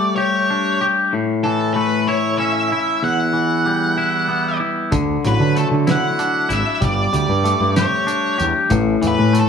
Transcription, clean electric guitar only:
0.00 1.12 G3 medium
0.00 1.13 A3 medium
0.18 0.80 G4 medium
0.50 1.13 D4 medium
0.81 1.13 G4 medium
1.13 2.71 A2 medium
1.45 3.33 E3 medium
1.76 3.02 A3 medium
2.09 2.72 E4 medium
2.40 3.03 C#4 medium
2.72 3.97 E4 medium
3.03 4.61 E2 medium
3.33 4.92 E3 medium
3.66 4.92 G3 medium
3.98 4.59 E4 medium
4.28 4.92 B3 medium
4.60 4.92 E4 medium
4.92 6.50 D3 medium
5.25 6.80 F#3 medium
5.56 6.84 A3 medium
5.87 6.48 E4 medium
6.19 6.82 D4 medium
6.49 6.81 E4 medium
6.81 7.12 G3 medium
7.13 8.71 G3 medium
7.44 9.33 A3 medium
7.76 8.37 G4 medium
8.07 8.71 D4 medium
8.38 8.70 G4 medium
8.70 9.49 A2 medium
9.02 9.49 E3 medium
9.33 9.49 A3 medium

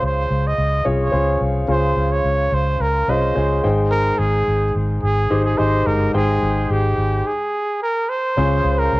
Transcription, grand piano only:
0.00 0.26 C#3 soft
0.00 0.47 C#4 medium
0.00 0.47 F4 medium
0.00 0.47 G#4 medium
0.00 0.47 C5 medium
0.85 1.10 C#4 medium
0.85 1.10 F4 soft
0.85 1.10 G#4 soft
0.85 1.10 C#5 medium
1.12 1.63 C#4 medium
1.12 1.63 F4 soft
1.12 1.63 G#4 medium
1.12 1.63 C5 medium
1.68 2.48 C#3 medium
1.68 2.69 C#4 medium
1.68 2.69 F4 medium
1.68 2.69 G#4 soft
3.09 3.34 C#4 medium
3.09 3.34 F4 medium
3.09 3.34 G#4 medium
3.09 3.34 D#5 medium
3.35 3.64 C#4 medium
3.35 3.64 F4 soft
3.35 3.63 G#4 medium
3.35 3.63 C5 medium
3.64 4.43 G#2 medium
3.64 4.64 D#4 medium
3.64 4.64 G#4 medium
3.64 4.64 C5 medium
3.64 4.64 G5 medium
5.30 5.56 D#4 medium
5.30 5.56 G4 medium
5.30 5.56 G#4 medium
5.30 5.56 C5 medium
5.58 6.09 D#4 medium
5.58 6.09 G4 medium
5.58 6.09 G#4 medium
5.58 6.09 D#5 medium
5.87 6.67 G#2 soft
6.15 7.15 G#3 medium
6.15 7.15 D#4 medium
6.15 7.15 C5 medium
6.15 7.15 G5 medium
8.37 9.00 C#3 medium
8.37 9.00 C#4 medium
8.37 9.00 F4 medium
8.37 9.00 G#4 medium
8.37 9.00 C5 medium

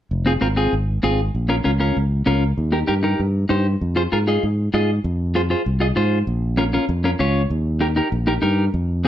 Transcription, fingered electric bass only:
0.11 0.36 F1 medium
0.42 0.67 G#1 medium
0.73 0.97 G#1 medium
1.04 1.28 G#1 medium
1.35 1.59 A#1 medium
1.65 1.90 C#2 medium
1.96 2.21 C#2 medium
2.27 2.52 C#2 medium
2.58 2.82 D#2 medium
2.89 3.13 G2 medium
3.19 3.44 G2 medium
3.50 3.75 G2 medium
3.81 4.06 F2 medium
4.12 4.37 G#2 medium
4.43 4.68 G#2 medium
4.74 4.98 G#2 medium
5.04 5.54 F2 medium
5.66 5.91 C2 medium
5.97 6.21 G#2 medium
6.27 6.76 A#1 medium
6.89 7.13 F2 loud
7.20 7.44 C#2 loud
7.50 8.00 D#2 medium
8.12 8.37 A#1 medium
8.43 8.68 G2 loud
8.74 9.07 F2 loud

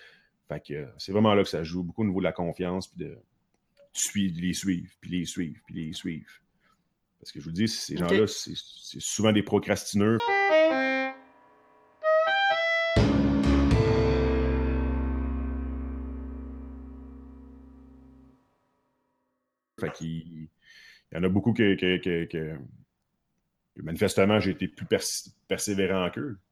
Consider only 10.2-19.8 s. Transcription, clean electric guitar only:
12.97 13.39 C#3 medium
12.97 13.39 G#3 medium
13.43 13.69 C#3 medium
13.43 13.69 G#3 medium
13.70 18.27 C3 medium
13.70 18.28 A#3 loud
13.70 18.28 E4 loud
13.70 18.29 A4 loud

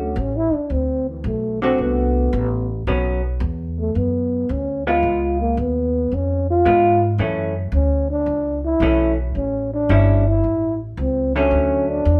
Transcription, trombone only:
0.02 0.22 A3 medium
0.20 0.38 C#4 medium
0.37 0.56 E4 loud
0.55 0.74 D4 medium
0.73 1.09 C4 medium
1.10 1.26 E3 soft
1.27 1.63 A3 medium
1.63 1.82 C4 medium
1.81 2.71 B3 medium
3.79 3.99 A3 medium
3.98 4.52 B3 medium
4.51 4.87 C#4 medium
4.87 5.41 F4 medium
5.41 5.62 A#3 medium
5.60 6.16 B3 medium
6.15 6.50 C#4 medium
6.51 7.16 F4 medium
7.75 8.08 C#4 medium
8.11 8.61 D4 medium
8.66 9.15 E4 loud
9.37 9.70 C#4 medium
9.74 10.23 D4 medium
10.28 10.78 E4 medium
11.00 11.33 C4 medium
11.36 11.91 C#4 medium
11.90 12.19 D4 medium

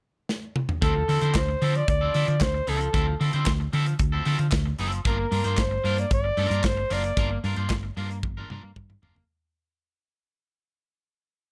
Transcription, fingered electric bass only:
0.82 1.01 D2 medium
1.09 1.18 D3 loud
1.22 1.36 D3 medium
1.35 1.54 D2 medium
1.62 1.81 D3 loud
1.88 2.08 D2 medium
2.15 2.24 D3 medium
2.28 2.42 D3 loud
2.41 2.60 D2 medium
2.68 2.87 C#2 medium
2.94 3.13 D2 loud
3.21 3.30 D3 loud
3.34 3.43 D3 medium
3.47 3.66 D2 medium
3.73 3.93 D3 loud
4.00 4.19 D2 loud
4.26 4.36 D3 medium
4.39 4.49 D3 medium
4.52 4.72 D2 medium
4.79 4.98 F#1 medium
5.05 5.25 G1 loud
5.32 5.41 G2 loud
5.45 5.55 G2 loud
5.58 5.77 G1 medium
5.84 6.04 G2 medium
6.11 6.30 G1 medium
6.37 6.47 G2 medium
6.50 6.60 G2 loud
6.64 6.83 G1 medium
6.91 7.10 F#1 medium
7.17 7.36 G1 loud
7.44 7.53 G2 loud
7.57 7.67 G2 medium
7.70 7.89 G1 loud
7.97 8.25 G2 loud
8.23 8.43 G1 medium
8.51 8.60 G2 loud
8.63 8.73 G2 medium
8.76 8.96 G2 loud
9.03 9.22 F#1 medium

